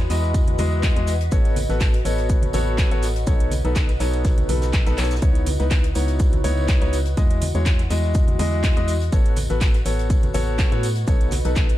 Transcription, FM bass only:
0.10 0.57 E2 medium
0.59 0.94 E2 loud
0.96 1.30 E2 loud
1.32 1.67 A1 loud
1.70 2.03 A1 loud
2.05 2.52 A1 medium
2.54 2.89 A1 medium
2.91 3.25 A1 loud
3.27 3.62 B1 loud
3.65 3.98 B1 loud
4.00 4.47 B1 medium
4.49 4.84 B1 medium
4.87 4.96 B1 loud
4.98 5.20 B1 medium
5.22 5.57 C#2 loud
5.60 5.93 C#2 loud
5.95 6.42 C#2 medium
6.44 6.79 C#2 loud
6.82 7.15 C#2 loud
7.17 7.52 E2 medium
7.55 7.88 E2 loud
7.90 8.37 E2 loud
8.39 8.74 E2 medium
8.77 9.10 E2 loud
9.12 9.47 A1 loud
9.50 9.83 A1 loud
9.86 10.32 A1 loud
10.34 10.69 A1 loud
10.72 11.05 A2 medium
11.08 11.42 B1 loud
11.45 11.77 B1 loud

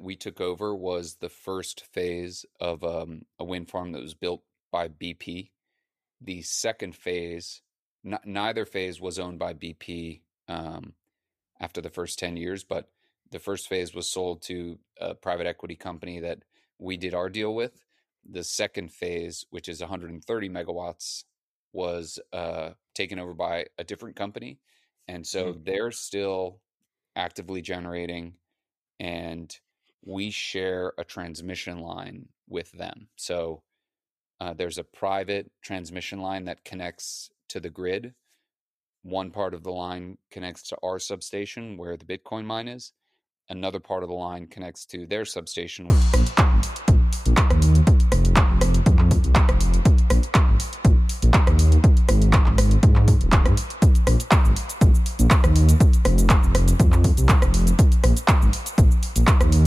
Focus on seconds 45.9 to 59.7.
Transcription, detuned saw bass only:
46.14 46.22 A#1 loud
46.51 46.59 G#1 medium
46.88 46.96 A#1 medium
47.26 47.33 A#1 loud
47.50 47.80 D#2 loud
48.12 48.42 F1 medium
48.50 48.80 F1 loud
48.86 49.17 F2 medium
49.24 49.40 C2 loud
49.49 49.79 F1 medium
50.10 50.19 A#1 loud
50.48 50.56 G#1 medium
50.85 50.93 A#1 medium
51.22 51.30 A#1 loud
51.47 51.77 D#2 loud
52.09 52.39 G#1 medium
52.46 52.76 G#1 loud
52.83 53.13 G#2 medium
53.21 53.47 D#1 loud
53.46 53.53 G#2 loud
54.07 54.15 A#1 loud
54.45 54.52 G#1 medium
54.81 54.90 A#1 loud
55.19 55.27 A#1 loud
55.44 55.74 D#2 loud
56.05 56.36 F1 medium
56.43 56.73 F1 loud
56.80 57.10 F2 medium
57.17 57.33 C2 loud
57.42 57.72 F1 medium
58.04 58.12 A#1 loud
58.41 58.49 G#1 medium
58.78 58.86 A#1 loud
59.16 59.23 A#1 loud
59.41 59.66 D#2 loud

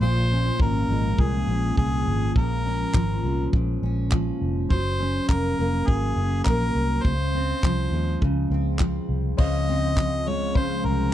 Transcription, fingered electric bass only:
0.01 0.49 A#1 medium
0.59 0.84 G#1 medium
0.88 1.13 G#1 medium
1.19 1.43 C2 medium
1.47 1.72 A#1 medium
1.77 2.07 C2 medium
2.06 2.30 G#1 medium
2.36 2.84 A#1 medium
2.94 3.18 G#1 medium
3.23 3.47 C2 medium
3.53 3.77 A#1 medium
3.82 4.30 A#1 medium
4.41 4.65 F1 medium
4.70 5.18 F#1 medium
5.29 5.53 F1 medium
5.59 5.83 F1 medium
5.88 6.11 G#1 medium
6.16 6.40 F#1 medium
6.46 6.70 A#1 medium
6.75 6.99 C2 medium
7.05 7.52 C#2 medium
7.63 7.87 C2 medium
7.91 8.15 D#2 medium
8.22 8.46 C#2 medium
8.50 8.98 C#2 medium
9.09 9.33 C2 medium
9.39 10.81 C#2 medium
10.85 11.08 C2 medium

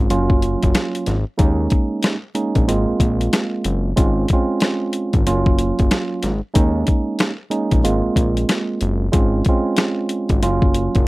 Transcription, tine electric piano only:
0.00 0.12 G#3 medium
0.00 0.12 C4 medium
0.10 1.16 F#3 loud
0.10 1.16 A#3 medium
0.10 1.16 C#4 medium
0.10 1.16 F4 loud
1.38 2.15 G#3 loud
1.38 2.15 A#3 medium
1.38 2.15 C#4 loud
1.38 2.15 D#4 loud
2.35 2.66 G#3 loud
2.35 2.67 A#3 medium
2.35 2.68 C#4 medium
2.35 2.68 D#4 loud
2.68 3.89 G#3 loud
2.68 3.89 A#3 medium
2.68 3.89 C4 medium
2.68 3.89 F4 loud
3.96 4.27 G#3 loud
3.96 4.27 C4 medium
3.96 4.27 C#4 medium
3.96 4.27 F4 loud
4.33 5.28 G#3 loud
4.33 5.28 C4 medium
4.33 5.26 C#4 medium
4.33 5.26 F4 loud
5.26 6.32 F#3 medium
5.26 6.32 A#3 medium
5.26 6.32 C#4 medium
5.26 6.32 F4 loud
6.54 7.31 G#3 loud
6.54 7.31 A#3 medium
6.54 7.31 C#4 loud
6.54 7.31 D#4 loud
7.51 7.83 G#3 loud
7.51 7.83 A#3 medium
7.51 7.84 C#4 medium
7.51 7.84 D#4 loud
7.84 9.05 G#3 loud
7.84 9.05 A#3 medium
7.84 9.05 C4 medium
7.84 9.06 F4 loud
9.12 9.43 G#3 loud
9.12 9.43 C4 medium
9.12 9.43 C#4 medium
9.12 9.43 F4 loud
9.49 10.44 G#3 loud
9.49 10.44 C4 medium
9.49 10.42 C#4 medium
9.49 10.42 F4 loud
10.42 11.07 F#3 medium
10.42 11.07 A#3 medium
10.42 11.07 C#4 medium
10.42 11.07 F4 loud

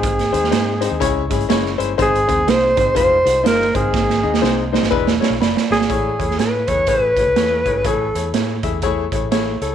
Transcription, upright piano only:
0.00 0.21 G#3 medium
0.00 0.21 C4 medium
0.00 0.21 D#4 medium
0.00 0.21 C5 medium
0.32 0.45 G#3 medium
0.32 0.46 C4 medium
0.32 0.45 D#4 medium
0.32 0.45 C5 medium
0.51 0.71 G#3 medium
0.51 0.71 C4 medium
0.51 0.71 D#4 medium
0.51 0.71 C5 medium
0.80 0.94 G#3 medium
0.80 0.94 C4 medium
0.80 0.94 D#4 medium
0.80 0.94 C5 medium
1.00 1.20 G#3 loud
1.00 1.20 C#4 loud
1.00 1.20 E4 loud
1.00 1.21 C#5 loud
1.30 1.43 G#3 medium
1.30 1.43 C#4 medium
1.30 1.43 E4 medium
1.30 1.43 G#4 medium
1.49 1.69 G#3 loud
1.49 1.69 C#4 loud
1.49 1.69 E4 medium
1.49 1.69 C#5 loud
1.78 1.91 G#3 medium
1.78 1.91 C#4 medium
1.78 1.91 E4 medium
1.78 1.91 C5 loud
1.98 2.18 G#3 loud
1.98 2.18 C4 medium
1.98 2.18 D#4 medium
1.98 2.18 C5 loud
2.28 2.41 G#3 medium
2.28 2.41 C4 medium
2.28 2.41 D#4 medium
2.28 2.41 C5 medium
2.47 2.67 G#3 medium
2.47 2.67 C4 medium
2.47 2.67 D#4 medium
2.47 2.67 C5 medium
2.77 2.90 G#3 medium
2.77 2.89 C4 medium
2.77 2.89 D#4 medium
2.77 2.90 C5 medium
2.95 3.15 G#3 loud
2.95 3.15 D#4 medium
2.95 3.15 F4 medium
2.95 3.15 C5 loud
3.25 3.38 G#3 medium
3.25 3.38 D#4 medium
3.25 3.38 F4 medium
3.25 3.38 C5 medium
3.43 3.64 G#3 medium
3.43 3.64 D#4 medium
3.43 3.64 F4 medium
3.43 3.64 C5 medium
3.74 4.12 G#3 medium
3.74 4.12 C4 medium
3.74 4.12 D#4 medium
3.74 4.12 C5 medium
4.23 4.36 G#3 medium
4.23 4.36 C4 medium
4.23 4.36 D#4 medium
4.23 4.36 D#5 medium
4.41 4.62 G#3 medium
4.41 4.62 C4 medium
4.41 4.62 D#4 medium
4.41 4.62 C5 loud
4.72 4.85 G#3 medium
4.72 4.85 C4 medium
4.72 4.85 D#4 medium
4.72 4.85 C5 medium
4.90 5.10 G#3 loud
4.90 5.10 D4 loud
4.90 5.11 E4 loud
4.90 5.11 B4 loud
5.20 5.33 G#3 medium
5.20 5.33 D4 medium
5.20 5.33 E4 medium
5.20 5.33 C#5 medium
5.41 5.69 D5 medium
5.41 5.69 B5 medium
5.71 6.17 F#4 medium
5.71 6.17 D5 medium
5.89 6.09 A3 medium
5.89 6.09 E4 medium
5.89 6.09 G#4 medium
5.89 6.09 C#5 loud
6.19 6.31 A3 medium
6.19 6.32 E4 medium
6.19 6.31 G#4 medium
6.19 6.32 C#5 medium
6.38 6.58 A3 medium
6.38 6.58 E4 medium
6.38 6.58 G#4 medium
6.38 6.58 C#5 medium
6.69 6.81 A3 medium
6.69 6.81 E4 medium
6.69 6.81 G#4 medium
6.69 6.81 B4 medium
6.87 7.07 A3 medium
6.87 7.07 E4 medium
6.87 7.07 G#4 medium
6.87 7.07 B4 loud
7.18 7.30 A3 medium
7.18 7.30 E4 medium
7.18 7.30 G#4 medium
7.18 7.30 C#5 medium
7.37 7.56 A3 medium
7.37 7.56 E4 medium
7.37 7.56 G#4 medium
7.37 7.56 C#5 medium
7.66 7.79 A3 medium
7.66 7.79 E4 medium
7.66 7.79 G#4 medium
7.66 7.79 C#5 medium
7.85 8.04 A3 loud
7.85 8.05 E4 medium
7.85 8.05 G#4 medium
7.85 8.05 C#5 loud
8.15 8.27 A3 medium
8.15 8.27 E4 medium
8.15 8.28 G#4 medium
8.15 8.28 C#5 medium
8.34 8.54 A3 medium
8.34 8.53 E4 medium
8.34 8.53 G#4 medium
8.34 8.53 C#5 medium
8.63 8.76 A3 medium
8.63 8.76 E4 medium
8.63 8.76 G#4 medium
8.63 8.76 E5 medium
8.83 9.03 A3 loud
8.83 9.03 E4 loud
8.83 9.03 G#4 loud
8.83 9.03 C#5 loud
9.12 9.25 A3 medium
9.12 9.25 E4 medium
9.12 9.25 G#4 medium
9.12 9.25 C#5 medium
9.31 9.51 A3 loud
9.31 9.51 E4 medium
9.31 9.51 G#4 medium
9.31 9.51 C#5 loud
9.62 9.74 A3 medium
9.62 9.74 E4 medium
9.62 9.74 G#4 medium
9.62 9.74 C#5 medium

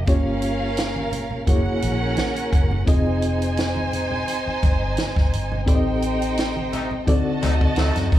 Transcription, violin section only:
0.08 1.45 C#4 medium
0.08 1.45 A#4 medium
0.08 1.45 F5 loud
1.48 2.85 C#4 medium
1.48 2.85 A#4 medium
1.48 2.85 F#5 loud
2.88 5.64 D#4 medium
2.88 5.64 C5 medium
2.88 5.64 G#5 loud
5.67 7.05 D#4 medium
5.67 7.05 C5 medium
5.67 7.05 G5 medium
7.07 8.19 F#4 medium
7.07 8.19 D#5 medium
7.07 8.19 A5 medium

